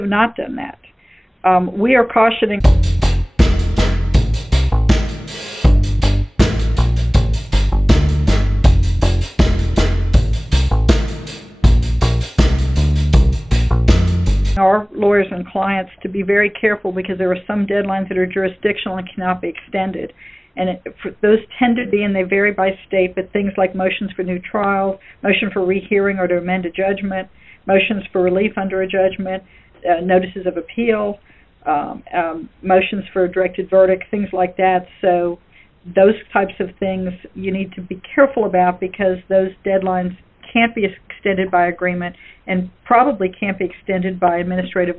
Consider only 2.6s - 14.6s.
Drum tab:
HH |xxx-xxx-xxx-xxo-|xxx-xxxxxxx-xxx-|xxxxxxx-xxx-xxx-|xxxxxxxxxxx-xxxx|
SD |----o-o-----o---|----o-------o-o-|----o-o-----o---|----o-------o---|
BD |o---o---o---o---|o---o---o---o---|o---o---o---o---|o---o---o---o---|